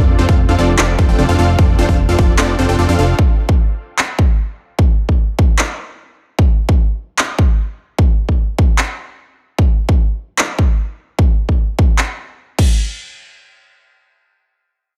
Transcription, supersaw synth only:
0.00 0.16 C4 medium
0.00 0.16 D4 medium
0.00 0.16 F4 medium
0.00 0.16 A4 medium
0.00 0.16 D5 medium
0.19 0.26 C4 medium
0.19 0.26 D4 medium
0.19 0.26 F4 medium
0.19 0.26 A4 medium
0.19 0.26 C5 medium
0.29 0.37 C4 loud
0.29 0.37 F4 medium
0.29 0.37 A4 medium
0.29 0.37 F5 loud
0.49 0.56 C4 medium
0.49 0.56 D4 medium
0.49 0.56 F4 medium
0.49 0.56 A4 medium
0.49 0.56 F5 medium
0.59 0.72 C4 medium
0.59 0.72 D4 medium
0.59 0.72 F4 medium
0.59 0.72 A4 medium
0.59 0.72 D5 loud
0.79 0.96 C4 medium
0.79 0.96 D4 medium
0.79 0.96 F4 medium
0.79 0.96 A4 medium
0.79 0.96 D5 loud
0.99 1.06 C4 medium
0.99 1.06 D4 medium
0.99 1.06 F4 medium
0.99 1.06 A4 medium
0.99 1.06 C5 loud
1.09 1.16 C4 medium
1.09 1.16 D4 medium
1.09 1.16 F4 medium
1.09 1.16 A4 medium
1.09 1.16 G5 medium
1.19 1.27 C4 medium
1.19 1.27 D4 medium
1.19 1.27 F4 medium
1.19 1.27 A4 medium
1.19 1.27 D5 medium
1.29 1.36 C4 medium
1.29 1.36 D4 medium
1.29 1.36 F4 medium
1.29 1.36 A4 medium
1.29 1.36 F5 loud
1.39 1.56 C4 medium
1.39 1.56 D4 medium
1.39 1.56 F4 medium
1.39 1.56 A4 medium
1.39 1.56 F5 medium
1.59 1.76 C4 medium
1.59 1.76 D4 medium
1.59 1.76 F4 medium
1.59 1.76 A4 medium
1.59 1.76 D5 medium
1.79 1.86 C4 medium
1.79 1.86 D4 medium
1.79 1.86 F4 medium
1.79 1.86 A4 medium
1.79 1.86 C5 loud
1.89 1.97 C4 loud
1.89 1.97 D4 medium
1.89 1.97 F4 medium
1.89 1.97 A4 medium
1.89 1.97 F5 loud
2.09 2.16 C4 medium
2.09 2.16 D4 medium
2.09 2.16 F4 medium
2.09 2.16 A4 medium
2.09 2.16 F5 medium
2.19 2.32 C4 medium
2.19 2.32 D4 medium
2.19 2.32 F4 medium
2.19 2.32 D5 loud
2.39 2.56 C4 medium
2.39 2.56 D4 medium
2.39 2.56 F4 medium
2.39 2.56 A4 medium
2.39 2.56 D5 loud
2.59 2.66 C4 medium
2.59 2.66 D4 medium
2.59 2.66 F4 medium
2.59 2.66 A4 medium
2.59 2.66 C5 medium
2.69 2.76 C4 medium
2.69 2.76 D4 medium
2.69 2.76 F4 medium
2.69 2.76 A4 medium
2.69 2.76 G5 medium
2.79 2.87 C4 medium
2.79 2.87 D4 medium
2.79 2.87 F4 medium
2.79 2.87 A4 medium
2.79 2.87 D5 medium
2.89 2.96 C4 medium
2.89 2.96 D4 medium
2.89 2.96 F4 medium
2.89 2.96 A4 medium
2.89 2.96 F5 loud
2.99 3.16 C4 medium
2.99 3.16 D4 medium
2.99 3.16 F4 medium
2.99 3.16 A4 medium
2.99 3.16 F5 medium

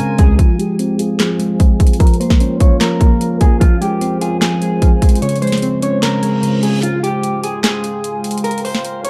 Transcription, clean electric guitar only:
0.00 0.15 A#4 medium
0.19 0.34 G#4 medium
0.39 0.54 F4 medium
0.59 0.97 G4 medium
0.99 1.15 G#4 medium
1.19 1.96 G#4 medium
2.00 2.15 A#4 medium
2.20 2.58 C5 medium
2.60 2.76 C#5 medium
2.80 3.37 A#4 medium
3.41 3.56 G#4 medium
3.61 3.76 F4 medium
3.82 4.19 G4 medium
4.21 4.37 G#4 medium
4.41 5.18 G#4 medium
5.22 5.37 C#5 medium
5.42 5.80 C5 medium
5.83 5.98 C#5 medium
6.03 6.60 A#4 medium
6.63 6.78 G#4 medium
6.83 6.98 F4 medium
7.03 7.41 G4 medium
7.44 7.59 G#4 medium
7.64 8.40 G#4 medium
8.44 8.59 A#4 medium
8.65 9.02 C5 medium
9.05 9.09 C#5 medium

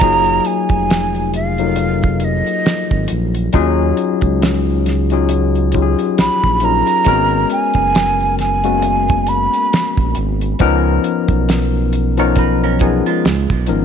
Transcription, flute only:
0.00 0.48 A#5 loud
0.47 1.34 G#5 medium
1.35 2.26 F5 medium
2.24 3.11 D#5 medium
6.20 6.66 B5 loud
6.64 7.51 A#5 loud
7.52 8.36 G#5 loud
8.40 9.30 G#5 medium
9.29 10.16 B5 medium

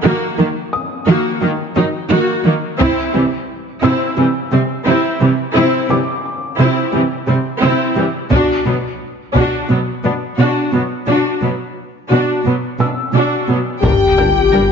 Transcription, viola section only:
0.04 0.36 A#3 medium
0.04 0.36 F#4 medium
0.39 0.47 D#3 soft
0.39 0.47 A#3 soft
1.08 1.40 A#3 medium
1.08 1.40 F#4 medium
1.42 1.50 D#3 soft
1.42 1.50 A#3 soft
1.77 1.85 F#3 soft
1.77 1.85 D#4 medium
2.11 2.43 A#3 medium
2.11 2.43 F#4 medium
2.45 2.53 D#3 medium
2.45 2.54 A#3 medium
2.80 3.12 C4 medium
2.80 3.12 E4 medium
3.14 3.22 E3 soft
3.14 3.22 G3 soft
3.83 4.15 C4 medium
3.83 4.15 E4 medium
4.17 4.25 E3 medium
4.17 4.25 G3 medium
4.52 4.60 G3 soft
4.52 4.60 C4 soft
4.86 5.19 C4 medium
4.86 5.19 E4 medium
5.21 5.29 E3 medium
5.21 5.29 G3 soft
5.55 5.87 C4 medium
5.55 5.88 E4 medium
5.90 5.98 E3 soft
5.90 5.98 G3 soft
6.59 6.91 C4 soft
6.59 6.91 E4 medium
6.93 7.01 E3 medium
6.93 7.01 G3 soft
7.27 7.35 G3 soft
7.27 7.36 C4 soft
7.62 7.94 C4 medium
7.62 7.94 E4 medium
7.97 8.05 E3 soft
7.97 8.05 G3 soft
8.32 8.64 D4 medium
8.32 8.64 F#4 soft
8.67 8.75 F#3 soft
8.67 8.75 B3 soft
9.35 9.67 D4 soft
9.35 9.67 F#4 soft
9.71 9.79 F#3 soft
9.71 9.79 B3 soft
10.04 10.12 B3 soft
10.04 10.12 D4 soft
10.39 10.71 D4 soft
10.39 10.71 F#4 soft
10.73 10.81 F#3 soft
10.73 10.81 B3 soft
11.08 11.40 D4 soft
11.08 11.40 F#4 soft
11.43 11.51 F#3 soft
11.43 11.51 B3 soft
12.10 12.43 D4 soft
12.10 12.43 F#4 soft
12.46 12.54 F#3 soft
12.46 12.54 B3 soft
12.81 12.89 B3 soft
12.81 12.89 D4 soft
13.15 13.47 D4 soft
13.15 13.47 F#4 soft
13.49 13.57 F#3 soft
13.49 13.57 B3 soft
13.84 13.92 G3 soft
13.84 13.92 D4 soft
14.18 14.26 G3 soft
14.18 14.26 D4 soft
14.53 14.61 G3 soft
14.53 14.61 D4 soft

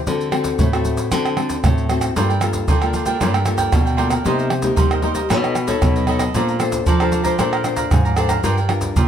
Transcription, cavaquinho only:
2.16 2.28 F4 medium
2.16 2.29 A#4 medium
2.16 2.29 D5 medium
2.16 2.28 G5 medium
2.29 2.41 A#4 soft
2.29 2.41 D5 soft
2.29 2.42 G5 medium
2.42 muted cavaquinho stroke soft
2.68 2.81 F4 medium
2.68 2.81 A#4 medium
2.68 2.82 D5 medium
2.68 2.82 G5 medium
2.83 2.94 A#4 soft
2.83 2.94 D5 soft
2.83 2.94 G5 soft
2.94 3.06 F4 medium
2.94 3.07 A#4 medium
2.94 3.07 D5 medium
2.94 3.05 G5 medium
3.06 3.20 A#4 medium
3.06 3.20 D5 medium
3.06 3.19 G5 medium
3.20 3.33 F4 medium
3.20 3.33 A#4 medium
3.20 3.34 D5 medium
3.20 3.33 G5 medium
3.34 3.45 A#4 soft
3.34 3.45 D5 soft
3.34 3.45 G5 soft
3.46 muted cavaquinho stroke soft
3.58 3.85 A#4 medium
3.58 3.85 D5 medium
3.58 3.84 G5 medium
3.86 3.96 A#4 soft
3.86 3.98 D5 soft
3.86 3.98 G5 medium
3.97 4.10 F4 medium
3.97 4.10 A#4 medium
3.97 4.09 D5 medium
3.97 4.08 G5 medium
4.09 4.24 A#4 soft
4.09 4.23 D5 soft
4.09 4.23 G5 medium
4.24 4.37 D#4 medium
4.24 4.37 A#4 medium
4.24 4.38 C5 medium
4.24 4.38 D#5 medium
4.39 4.50 A#4 soft
4.39 4.50 C5 soft
4.39 4.50 D#5 soft
4.50 muted cavaquinho stroke soft
4.76 4.89 D#4 medium
4.76 4.90 A#4 medium
4.76 4.90 C5 medium
4.76 4.90 D#5 medium
4.91 5.03 A#4 soft
4.91 5.03 C5 medium
4.91 5.03 D#5 soft
5.03 5.16 D#4 medium
5.03 5.15 A#4 medium
5.03 5.15 C5 medium
5.03 5.13 D#5 medium
5.15 5.29 A#4 medium
5.15 5.29 C5 medium
5.15 5.28 D#5 medium
5.29 5.42 D#4 medium
5.29 5.42 A4 medium
5.29 5.42 B4 medium
5.29 5.42 D#5 medium
5.43 5.54 A4 soft
5.43 5.54 B4 soft
5.43 5.54 D#5 medium
5.55 muted cavaquinho stroke soft
5.67 5.95 A4 medium
5.67 5.94 B4 medium
5.67 5.93 D#5 medium
5.96 6.07 A4 soft
5.96 6.08 B4 soft
5.96 6.08 D#5 soft
6.08 6.20 D#4 medium
6.08 6.20 A4 medium
6.08 6.19 B4 medium
6.08 6.18 D#5 medium
6.19 6.34 A4 soft
6.19 6.33 B4 soft
6.19 6.32 D#5 medium
6.35 6.47 A4 medium
6.35 6.47 D5 medium
6.35 6.48 F5 medium
6.35 6.47 A#5 medium
6.49 6.60 D5 soft
6.49 6.60 F5 soft
6.49 6.60 A#5 medium
6.61 muted cavaquinho stroke soft
6.87 6.99 A4 medium
6.87 7.00 D5 medium
6.87 7.00 F5 medium
6.87 7.00 A#5 medium
7.01 7.11 D5 soft
7.01 7.12 F5 soft
7.01 7.13 A#5 medium
7.12 7.25 A4 medium
7.12 7.25 D5 medium
7.12 7.24 F5 medium
7.12 7.22 A#5 medium
7.24 7.38 D5 medium
7.24 7.38 F5 medium
7.24 7.37 A#5 medium
7.39 7.51 A4 medium
7.39 7.52 D5 medium
7.39 7.52 F5 medium
7.39 7.51 A#5 medium
7.52 7.64 D5 soft
7.52 7.64 F5 soft
7.52 7.64 A#5 medium
7.64 muted cavaquinho stroke soft
7.76 8.04 D5 medium
7.76 8.03 F5 medium
7.76 8.03 A#5 medium
8.05 8.16 D5 soft
8.05 8.17 F5 medium
8.05 8.17 A#5 soft
8.16 8.29 A4 medium
8.16 8.30 D5 medium
8.16 8.29 F5 medium
8.16 8.27 A#5 medium
8.29 8.43 D5 soft
8.29 8.43 F5 soft
8.29 8.42 A#5 medium
8.43 8.56 F4 medium
8.43 8.57 A#4 medium
8.43 8.57 D5 medium
8.43 8.56 G5 medium
8.58 8.69 A#4 soft
8.58 8.69 D5 soft
8.58 8.70 G5 medium
8.70 muted cavaquinho stroke soft
8.96 9.07 F4 medium
8.96 9.07 A#4 medium
8.96 9.07 D5 medium
8.96 9.07 G5 medium

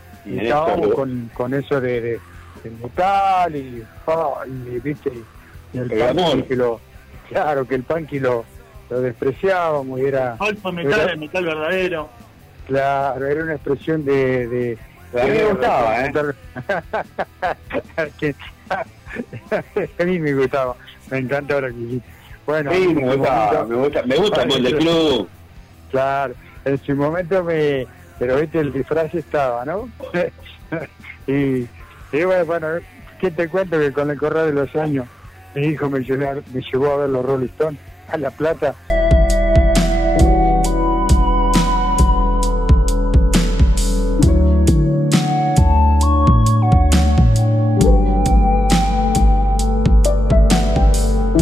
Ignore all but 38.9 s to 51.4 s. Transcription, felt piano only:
38.90 40.14 E3 medium
38.90 40.15 E4 medium
38.90 40.16 F#4 medium
38.90 40.17 G4 medium
38.90 40.18 D5 loud
40.15 43.72 E3 medium
40.15 43.73 E4 medium
40.15 43.74 F#4 medium
40.21 43.75 G4 medium
40.21 43.76 B4 medium
40.21 43.77 C#5 medium
44.18 47.75 D3 medium
44.18 47.76 D4 medium
44.23 47.78 F#3 medium
44.23 47.77 E4 medium
44.28 47.79 C#5 medium
47.76 51.33 G3 medium
47.76 51.34 D4 medium
47.81 51.35 F#3 medium
47.81 51.36 A4 medium
47.86 51.38 B4 medium
50.05 50.29 D5 medium
50.31 50.49 E5 medium
50.50 50.74 F#5 medium
50.76 51.35 G5 medium
51.35 51.42 E3 medium
51.35 51.42 E4 medium

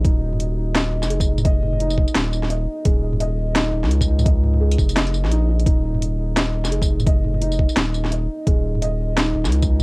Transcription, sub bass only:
0.05 1.04 D#1 loud
1.03 2.07 F1 medium
2.15 2.67 D#1 loud
2.85 3.72 D#1 medium
3.73 3.84 D#1 medium
3.83 4.77 C#2 medium
4.78 5.15 F1 loud
5.14 5.25 F#1 loud
5.24 5.65 A#1 medium
5.66 6.66 D#1 medium
6.64 7.68 F1 medium
7.76 8.28 D#1 loud
8.47 9.34 D#1 loud
9.35 9.46 D#1 medium
9.45 9.83 C#2 medium

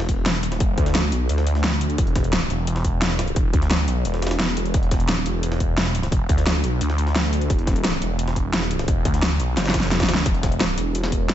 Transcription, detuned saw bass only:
0.09 0.59 E1 loud
0.60 0.76 E1 loud
0.78 1.11 D2 loud
1.12 1.28 B1 loud
1.29 1.97 D2 loud
1.98 2.49 E1 loud
2.50 2.83 E1 loud
2.85 3.35 E1 loud
3.36 3.52 E1 loud
3.54 3.87 D2 loud
3.88 4.04 B1 loud
4.05 4.56 E1 loud
4.57 4.73 E1 medium
4.74 5.25 E1 medium
5.26 5.59 E1 loud
5.60 6.11 E1 loud
6.12 6.28 E1 loud
6.29 6.62 D2 loud
6.64 6.80 B1 medium
6.81 7.49 D2 loud
7.50 8.00 E1 loud
8.02 8.35 E1 loud
8.36 8.87 E1 loud
8.88 9.04 E1 loud
9.05 9.38 D2 loud
9.40 9.56 B1 loud
9.57 9.90 F#1 loud
9.91 10.07 E1 loud
10.09 10.25 D2 loud
10.26 10.76 E1 loud
10.78 11.11 E1 loud
11.12 11.34 E1 medium

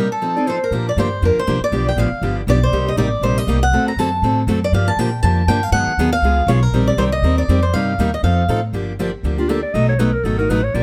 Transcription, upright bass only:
0.71 0.96 A#2 medium
0.97 1.21 G2 medium
1.22 1.35 F2 medium
1.37 muted upright bass stroke soft
1.48 1.60 C2 medium
1.60 muted upright bass stroke soft
1.71 1.96 B1 medium
1.97 2.10 A1 medium
2.12 muted upright bass stroke soft
2.22 2.46 G1 medium
2.47 2.71 B1 loud
2.72 2.96 C2 medium
2.96 3.21 A1 medium
3.21 3.46 A#1 medium
3.47 3.71 C2 medium
3.72 3.96 D2 medium
3.96 4.21 F#2 medium
4.22 4.46 A2 medium
4.47 4.72 F#2 medium
4.72 4.96 G2 medium
4.97 5.21 A#2 medium
5.23 5.47 F2 medium
5.47 5.71 G2 medium
5.72 5.86 G#2 medium
5.87 muted upright bass stroke soft
5.97 6.21 D#2 medium
6.22 6.46 C#2 medium
6.47 6.71 B1 loud
6.72 6.96 A#1 medium
6.97 7.22 C2 medium
7.22 7.47 D#2 medium
7.48 7.73 F2 loud
7.74 7.98 G2 medium
7.98 8.23 D#2 medium
8.23 8.48 F2 medium
8.48 8.72 A2 medium
8.73 9.13 G1 medium
9.23 9.64 D2 medium
9.74 10.14 B1 medium
10.24 10.45 G#1 medium
10.49 10.71 A1 medium
10.74 10.82 A#1 medium

